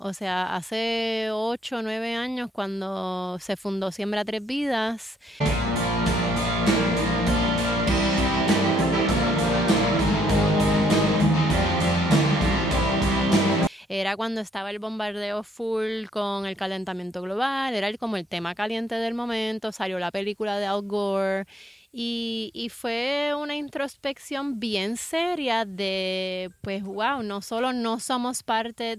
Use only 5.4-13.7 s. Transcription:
5.46 A#1 A#2 D4 F4 A#4 D5, kick, closed hi-hat
5.75 A#1 F3 A#3, closed hi-hat
6.06 A#1 A#2 D4, kick, closed hi-hat
6.36 F3 F4, closed hi-hat
6.66 A#1 A#3 D4, snare, closed hi-hat, tambourine
6.96 A#1 F3 A#3, closed hi-hat
7.27 A#1 D4 F4, kick, closed hi-hat
7.58 A#3 D4, closed hi-hat
7.87 C2 C3 E3 G3 C4 E4 G4, kick, crash
8.17 C2 C3 G3 C4 E4 G4, kick, closed hi-hat
8.48 G2 C3 G3 C4 E4 G4, snare, closed hi-hat, tambourine
8.63 G3 C4 E4 G4
8.77 C2 G#4 A4, muted overdriven electric guitar stroke, closed hi-hat
8.92 C4 E4 G4
8.97 G3
9.06 A#1 A#2 D3 F3 A#3 D4 A#4, kick, closed hi-hat
9.11 A#3 D4 F4
9.22 F3 A#3 D4 A#4
9.37 A#1 D3 F3 A#3 D4 A#4, closed hi-hat
9.42 F4 G4
9.52 F3 A#3 D4 F4 A#4
9.67 A#1 A#2 D3 F3 A#3 D4 F4 A#4, snare, closed hi-hat, tambourine
9.73 E4
9.83 F3 A#3 D4 F4 A#4
9.97 G#1 G#2 D#3 G#3 C4 D#4 G#4, kick, closed hi-hat
10.03 A3
10.13 G#3 C4 D#4
10.28 G#1 G#2 D#3 G#3 C4 D#4 G#4, kick, closed hi-hat
10.58 G#1 D#3 G#3 C4 D#4, kick, closed hi-hat
10.62 C3 G#3 G#4
10.90 G#1 G#2 D#3 G#3 C4 D#4 G#4, snare, closed hi-hat, tambourine
11.05 G#3 C4 D#4 G#4
11.19 D#2, muted overdriven electric guitar stroke, closed hi-hat
11.36 G#3 C4 D#4 G#4
11.50 F1 F3 G3 C4 F4 G4, kick, closed hi-hat
11.66 C4 F4 G4
11.79 F1 F3 G3 C4 F4 G4, closed hi-hat
11.96 G3 C4 F4 G4
12.10 D2 F3 G3 C4 F4 G4, snare, closed hi-hat, tambourine
12.25 G3 C4 F4 G4
12.40 B1 F3 G3 C4 F4 G4, kick, closed hi-hat
12.53 G3 C4 F4
12.70 C2 C3 E3 G3 C4 E4 G4, kick, closed hi-hat
13.00 C2 C3 G3 C4 E4 G4, kick, closed hi-hat
13.31 G2 C3 G3 C4 E4 G4, snare, closed hi-hat, tambourine
13.47 G3 C4 E4 G4, snare
13.61 C2 G#4, muted overdriven electric guitar stroke, closed hi-hat

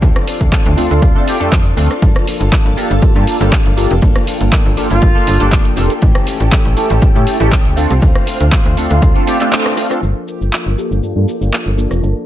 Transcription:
Already playing: F4 D5 C6
0.01 D2 F3 C4 D4 A4, kick, closed hi-hat, cabasa
0.16 cross-stick, closed hi-hat
0.26 F3 C4 D4 A4, open hi-hat, cabasa
0.39 D2 C4 D4 A4, kick, closed hi-hat, cabasa
0.51 F3 C4 D4 A4, kick, clap, closed hi-hat, cabasa
0.66 D2, closed hi-hat
0.76 F3 A3 C4 D4 F4 A4, open hi-hat, cabasa
0.89 D2 C4 D4 F4 A4, closed hi-hat, cabasa
1.02 kick, closed hi-hat, cabasa
1.15 A3 C4 D4 F4 A4
1.27 G4, open hi-hat, cabasa
1.40 F2 A3 C4 D4 F4 G4 A4, closed hi-hat, cabasa
1.51 F2 F3 C4, kick, clap, closed hi-hat, cabasa
1.66 closed hi-hat
1.76 D2 F3 A3 C4 D4 F4 A4, open hi-hat, cabasa
1.90 C4 D4 A4, cross-stick, closed hi-hat, cabasa
2.02 G1 F3 A#3 D4 A4 A5, kick, closed hi-hat, cabasa
2.16 cross-stick, closed hi-hat
2.26 F3 A#3 D4 A4, open hi-hat, cabasa
2.40 G1 A#3 D4 A4, closed hi-hat, cabasa
2.51 F3 A#3 D4, kick, clap, closed hi-hat, cabasa
2.65 G1, closed hi-hat
2.76 F3 A#3 D4 F4 G4 A4, open hi-hat, cabasa
2.90 G1 A#3 D4 A4, closed hi-hat, cabasa
3.02 kick, closed hi-hat, cabasa
3.15 G2 A#3 D4 F4 G4 A4
3.27 open hi-hat, cabasa
3.40 G1 A#3 D4 F4 G4 A4, closed hi-hat, cabasa
3.51 F3, kick, clap, closed hi-hat, cabasa
3.66 G1, closed hi-hat
3.76 F3 A#3 D4 F4 G4 A4, open hi-hat, cabasa
3.90 F1 A#3 D4 A4, closed hi-hat, cabasa
4.02 F3 A#3 D4 A4 G5, kick, closed hi-hat, cabasa
4.16 cross-stick, closed hi-hat
4.26 F3 A#3 D4 A4, open hi-hat, cabasa
4.39 G1 A#3 D4 A4, closed hi-hat, cabasa
4.51 F3 A#3, kick, clap, closed hi-hat, cabasa
4.66 G1, closed hi-hat
4.76 G1 F3 A#3 D4 F4 G4 A4, open hi-hat, cabasa
4.89 G1 A#3 D4 F4 A4, closed hi-hat, cabasa
5.02 G1, kick, closed hi-hat, cabasa
5.15 A#3 D4 F4 G4 A4
5.27 G1, open hi-hat, cabasa
5.40 G1 A#3 D4 F4 G4 A4, closed hi-hat, cabasa
5.51 F3 A#3 D4 A4, kick, clap, closed hi-hat, cabasa
5.65 closed hi-hat
5.76 F1 F3 A#3 D4 F4 G4 A4, open hi-hat, cabasa
5.89 A#3 D4 A4, closed hi-hat, cabasa
6.01 A1 E3 A3 C#4 G4 A4 G5, kick, closed hi-hat, cabasa
6.15 cross-stick, closed hi-hat
6.26 E3 A3 C#4 G4, open hi-hat, cabasa
6.39 A1 A3 C#4 G4, closed hi-hat, cabasa
6.51 E3 A3, kick, clap, closed hi-hat, cabasa
6.65 A1, closed hi-hat
6.75 E3 A3 C#4 E4 G4 A4, open hi-hat, cabasa
6.89 A1 A3 C#4 G4, closed hi-hat, cabasa
7.02 kick, closed hi-hat, cabasa
7.14 A2 A3 C#4 E4 G4 A4
7.27 open hi-hat, cabasa
7.39 A1 A3 C#4 E4 G4 A4, closed hi-hat, cabasa
7.51 E3 G4, kick, clap, closed hi-hat, cabasa
7.65 D2, closed hi-hat
7.76 A3 C4 D4 F4 A4 C5 F5, open hi-hat, cabasa
7.89 C2 C4 F4, closed hi-hat, cabasa
8.01 D2 A3 C4 F4, kick, closed hi-hat, cabasa
8.15 cross-stick, closed hi-hat
8.26 A3 C4 F4, open hi-hat, cabasa
8.39 D2 C4 F4, closed hi-hat, cabasa
8.51 A3 C4 F4, kick, clap, closed hi-hat, cabasa
8.65 D2, closed hi-hat
8.76 A3 C4 D4 F4 A4, open hi-hat, cabasa
8.89 D2 C4 F4, closed hi-hat, cabasa
9.02 D2, kick, closed hi-hat, cabasa
9.14 A3 C4 D4 F4 A4, closed hi-hat
9.26 A3 C4 D4 F4 G4 A4, open hi-hat, cabasa
9.39 A3 C4 D4 F4 G4 A4, clap, closed hi-hat, cabasa
9.52 A3 C4 F4, clap, closed hi-hat, cabasa
9.66 cross-stick, closed hi-hat
9.76 A3 C4 D4 F4 A4, open hi-hat, cabasa
9.89 A3 C4 D4 F4 A4, cross-stick, closed hi-hat, cabasa
10.01 G1 F3 A#3 D4 F4 A5, cabasa
10.05 A4
10.28 cabasa
10.41 G1, cabasa
10.53 clap, cabasa
10.66 G1
10.77 A#3 D4 F4 G4 A4, cabasa
10.91 G1, cabasa
11.01 G2 F3 A#3 D4 A4, cabasa
11.16 G2 A#3 D4 F4 G4 A4
11.28 cabasa
11.40 G1 A#3 D4 F4 G4 A4, cabasa
11.51 F3 A#3 D4 A4, clap, cabasa
11.66 G1
11.77 A#3 D4 F4 G4 A4, cabasa
11.91 F1, cross-stick, cabasa
12.02 G1 F3 A#3 D4 A4, cabasa

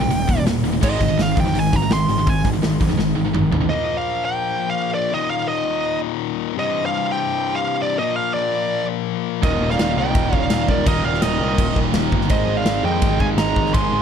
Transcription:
Already playing: G5
0.01 D#2 A#2, snare
0.11 D#1 D#2 A#2, open hi-hat
0.28 D#1 D#2 A#2, kick, open hi-hat
0.36 D#2 A#2
0.45 D#1 D#2 A#2, snare, open hi-hat
0.63 D#1 D#2 A#2, open hi-hat
0.72 D#2 A#2
0.81 G#1 G#2 D#3 G#3 D#5, kick, crash
0.99 G#1 G#2 D#3, kick, open hi-hat
1.08 G#2 D#3
1.18 G#1 G#2 D#3, snare, open hi-hat
1.22 F5
1.36 F2 G#2 D#3 G5, kick, open hi-hat
1.46 G#2 D#3, snare
1.54 G#1 G#2 D#3, open hi-hat
1.59 G#5
1.73 G#1 G#2 D#3 A#5, kick, open hi-hat
1.82 G#2 D#3
1.90 G#1 G#2 D#3 C6, snare, open hi-hat
2.08 G#1 G#2 D#3, open hi-hat
2.19 G#2 D#3
2.27 G#1 G#2 D#3 G#5, kick, open hi-hat
2.45 G#1 G#2 D#3, kick, open hi-hat
2.54 G#2 D#3
2.63 G#1 G#2 D#3, snare, open hi-hat
2.80 F2 G#2 D#3, kick, open hi-hat
2.89 G#2 D#3, snare
2.98 G#1 G#2 D#3, snare
3.16 G#1 G#2 D#3
3.26 G#2 D#3
3.34 G#1 G#2 D#3, mid tom
3.52 A1 G#2 D#3, floor tom
3.60 G#2 D#3
3.69 A#2 F3 A#3 D#5
3.97 F5
4.25 G5
4.70 F5
4.94 D5
5.12 D#2 A#2 D#3 D#5
5.30 F5
5.48 D#5
6.55 C2 G2 C3 D#5
6.86 F5
7.12 G5
7.55 F5
7.82 D5
7.99 A#2 F3 A#3 D#5
8.16 F5
8.34 D5
9.42 D#1 D#2 A#2 D#3 A#4 D#5, kick, crash
9.61 D#1
9.70 D5 F5, snare
9.79 D#1, snare, crash
9.96 C2 D#2 A#2 D#3 D#5 G5
10.15 D#1, kick, crash
10.33 D#1, kick
10.42 D5 F5
10.50 D#1, snare, crash
10.68 D#1 A#4 D5, kick
10.85 D#1 D#2 A#2 D#3 A#4 D#5, kick, crash
11.04 D#1 D5 F5
11.14 snare
11.22 D#1 A#4 D#5, snare, crash
11.39 C2 D#2 A#2 D#3
11.58 D#1, kick, crash
11.76 D#1, kick
11.93 D#1, snare, crash
12.12 G1, kick
12.21 snare
12.29 G#1 G#2 D#3 G#3 C5 D#5, kick, crash
12.47 G#1
12.57 D5 F5
12.65 G#1, snare, crash
12.83 F2 G#2 D#3 G#3 D#5 G5
13.02 G#1, kick, crash
13.20 G#1 F5 G#5, kick
13.37 G#1 D#5 A#5, snare, crash
13.56 G#1, kick
13.65 snare
13.74 G#1 G#2 D#3 G#3 G#5 C6, kick, crash
13.92 G#1

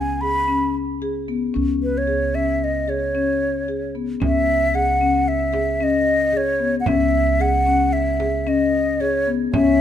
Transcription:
Already playing: C#2 G#5
0.21 G#4 B5
0.48 C#4
1.02 G#4
1.28 B3
1.54 C#2 C#4
1.83 B4
1.98 C#5
2.07 G#4
2.34 C#4 E5
2.64 D#5
2.88 G#4 C#5
3.15 C#4
3.68 G#4
3.95 B3
4.20 C#2 C#4 E5, frame drum
4.47 frame drum
4.74 G#4 F#5, frame drum
5.01 C#4
5.28 E5
5.53 G#4, frame drum
5.80 C#4 D#5
6.33 G#4, frame drum
6.37 C#5
6.60 B3
6.80 F#5
6.86 C#2 C#4 E5, frame drum
7.13 frame drum
7.40 G#4 F#5, frame drum
7.67 C#4
7.93 E5
8.20 G#4, frame drum
8.47 C#4 D#5
9.00 G#4 C#5, frame drum
9.27 B3
9.53 C#2 C#4 E5, frame drum

